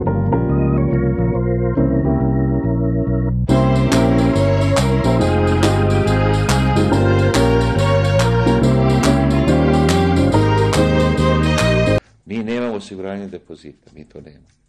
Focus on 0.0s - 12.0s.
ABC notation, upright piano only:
X:1
M:4/4
L:1/8
Q:"Swing" 1/4=140
K:Cphr
V:1 name="Upright piano"
[G,DFB] [G,DFB]3 z4 | [B,D=Ec] [B,DEG]3 z4 | [B,D=EGc] z [B,DEGc]3 z2 [B,DEGc] | [A,EFcg] z [A,EFGe]3 z2 [A,EFGc] |
[=A,B,DFGB] z [B,DFGd]3 z2 [B,DFGd] | [B,D=EGc] z [B,DEGd]2 [G,D_EFc]2 z [G,DEFc] | [A,B,CEGB] z [A,CEGc]3 z2 [A,CEGc] |]
V:2 name="Upright piano" clef=bass
G,,3 z4 z | C,3 z4 z | C,3 z4 z | z8 |
G,,3 z4 z | C,3 z E,3 z | A,,3 z4 z |]